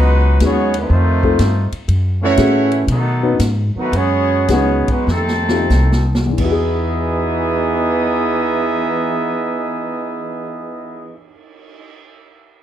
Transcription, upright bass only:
Already playing: C#2
0.41 D#2
0.90 F2
1.39 G2
1.72 muted upright bass stroke
1.88 F#2
2.38 A2
2.88 B2
3.39 G#2
3.76 muted upright bass stroke
3.92 F#2
4.48 C#2
5.07 F2
5.70 C2
6.38 E2

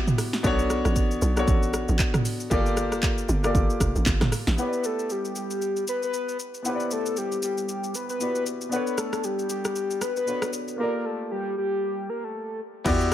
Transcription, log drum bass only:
0.44 B1
0.85 A1
1.22 B1
1.48 A1
1.89 A1
2.51 G1
2.92 F1
3.29 G1
3.55 G1
3.80 F1
3.96 A1
4.06 G1
4.22 G1
4.47 A1
12.86 E2

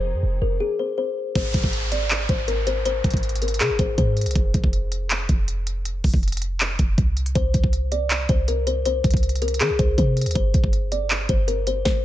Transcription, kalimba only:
Already playing: C5
0.42 A#4
0.60 G#4
0.79 C5
0.98 C5
1.35 C5
1.92 D5
2.29 C5
2.48 A#4
2.67 C5
2.86 C5
3.42 A#4
3.60 G#4
3.79 C5
3.98 C5
7.35 C5
7.92 D5
8.29 C5
8.48 A#4
8.67 C5
8.86 C5
9.42 A#4
9.61 G#4
9.79 C5
9.98 C5
10.35 C5
10.92 D5
11.29 C5
11.48 A#4
11.67 C5
11.85 C5

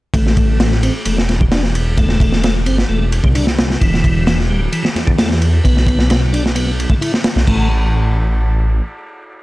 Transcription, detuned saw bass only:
0.14 A1
1.06 E1
2.67 G1
2.89 E1
3.24 C2
3.81 E1
4.50 D1
4.95 E2
5.65 B1
7.36 B1
7.47 A1

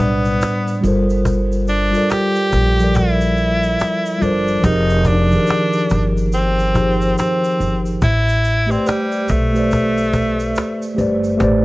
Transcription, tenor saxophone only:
0.00 B3
1.69 D4
2.11 G4
2.96 E4
4.22 D4
4.64 D#4
5.07 D4
6.34 C4
7.18 C4
8.03 E4
8.71 C4
8.88 G3
9.30 A3

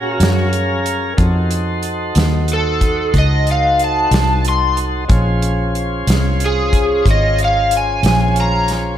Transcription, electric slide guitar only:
Already playing: F#4
2.53 A4
3.18 D#5
3.51 F5
3.84 A5
4.48 C6
6.46 G#4
7.11 D#5
7.44 F5
7.77 G#5
8.40 A#5

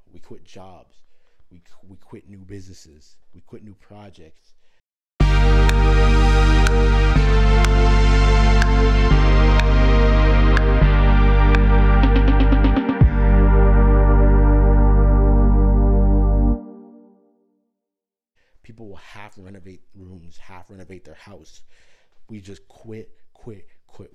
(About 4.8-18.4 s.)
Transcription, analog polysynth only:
5.20 A#3 D#4 G4 A#4
7.15 A3 C4 F4 A4
9.10 A#3 C4 D#4 G4
10.81 G3 A#3 D4 G4
13.01 G3 A#3 D4 G4

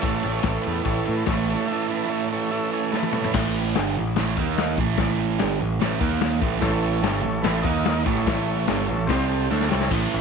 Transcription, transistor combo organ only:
0.00 E4 A4 C#5
0.19 E4 A4 C#5
0.41 E4 A4 C#5
0.60 E4 A4 B4
0.83 E4 A4 C#5
1.07 E4 A4 B4
1.27 E4 A4 C#5
1.47 E4 A4 C#5
1.65 E4 A4 E5
1.89 E4 A4 B4
2.09 E4 A4 C#5
2.32 E4 A4 C#5
2.51 E4 A4 C#5 E5
2.73 E4 A4 C#5 G#5
2.92 E4 A4 B4 A5
3.11 E4 A4 C#5 B5
6.61 E4 A4 C#5
6.82 E4 A4 C#5
7.01 E4 A4 C#5
7.22 E4 A4 C#5
7.41 E4 A4 B4
7.62 D#4 A#4 D#5
8.06 E4 A4 C#5
8.46 E4 A4 C#5
8.68 E4 A4 C#5
8.87 E4 A4 C#5
9.06 C4 G4 C5
9.28 C4 G4 A4
9.50 E4 A4 C#5
9.71 E4 A4 C#5

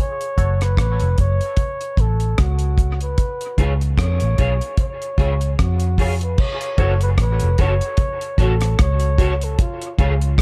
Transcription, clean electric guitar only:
3.58 F4 G#4 C#5
4.38 F4 G#4 C#5
5.18 F4 G#4 C#5
5.99 F4 G#4 C#5
6.79 F#4 A4 C#5
7.58 F#4 A4 C#5
8.39 F#4 A4 C#5
9.18 F#4 A4 C#5
9.99 F4 G#4 C#5

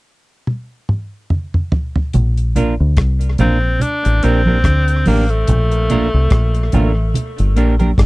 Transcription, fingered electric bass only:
2.15 A#1
2.80 D2
2.98 C2
3.40 A#1
4.06 A1
4.24 A#1
4.65 D2
5.07 A1
5.49 A#1
6.14 C2
6.32 A#1
6.74 A1
7.40 G1
7.57 A#1
7.98 G1

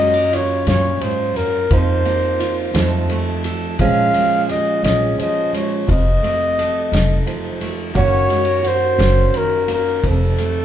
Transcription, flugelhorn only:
Already playing: D#5
0.35 C#5
0.68 C#5
1.02 C5
1.37 A#4
1.73 C5
3.81 F5
4.51 D#5
4.84 D#5
5.22 D#5
5.56 C#5
5.91 D#5
7.98 C#5
8.68 C5
9.37 A#4
9.74 A#4
10.08 A4

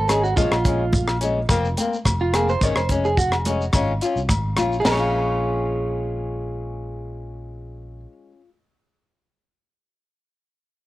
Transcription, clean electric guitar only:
0.10 G#4
0.23 F#4
0.36 F4
2.21 F4
2.35 G#4
2.50 C5
2.63 C#5
2.78 C5
3.05 G#4
3.18 F#4
4.80 G#4
4.86 A#4
4.92 C#5

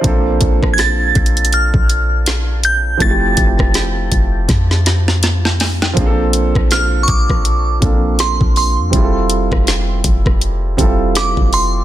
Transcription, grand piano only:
Already playing: C5
0.01 F3 A#3 C4
0.06 D4 A4
2.97 F3 A3 C4
3.02 E4 F#4
3.10 G4
5.93 F3 A#3 C4
5.98 D4 G#4
6.07 A4
7.80 F3 A#3 C4 D4 A4
8.90 G3 C4 E4
8.95 F4 G#4
9.03 A4
10.77 G3 C4 E4 F4 A4

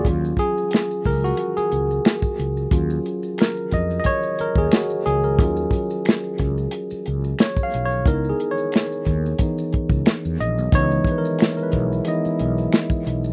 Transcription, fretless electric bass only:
0.05 D#2
1.06 C#2
1.58 muted fretless electric bass stroke
1.72 C#2
2.39 C#2
2.72 D#2
3.73 F2
4.40 muted fretless electric bass stroke
4.56 D#2
5.06 C#2
5.39 D#2
6.40 C#2
6.92 muted fretless electric bass stroke
7.08 C#2
7.74 B1
8.06 C#2
9.07 D#2
9.90 C#2
10.25 E2
10.40 A#1
10.59 B1
10.73 C#2
11.74 B1
12.26 muted fretless electric bass stroke
12.40 B1
13.07 B1

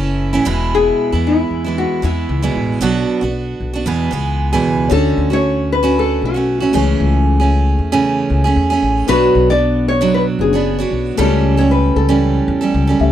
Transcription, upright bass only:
Already playing: F#1
0.46 E1
1.13 E2
1.51 E2
2.03 E2
2.29 C#2
2.55 A1
2.81 B1
3.22 B1
3.60 B1
3.86 E2
4.12 C#2
4.64 C#2
4.91 D2
5.17 D2
6.22 B1
6.74 C#2
7.00 C#2
7.79 E2
8.30 C#2
8.56 E2
8.82 A1
9.08 B1
9.35 B1
10.39 F#1
10.91 B1
11.18 C#2
11.96 C#2
12.48 E2
12.74 C#2
13.00 C#2

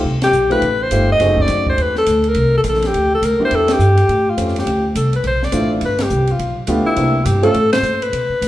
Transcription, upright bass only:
0.05 C2
0.31 B1
0.62 A1
0.92 G1
1.20 F#1
1.49 F#2
1.78 D#2
2.07 D2
2.36 C2
2.64 A#1
2.94 D2
3.22 D2
3.39 muted upright bass stroke
3.51 E2
3.79 G2
4.09 A2
4.38 F2
4.66 D2
4.95 C2
5.24 B1
5.53 A1
5.81 G1
6.10 C2
6.39 B1
6.68 D2
6.85 muted upright bass stroke
6.96 C2
7.25 G2
7.54 A2
7.82 A#2
8.13 B2
8.29 muted upright bass stroke
8.41 A2

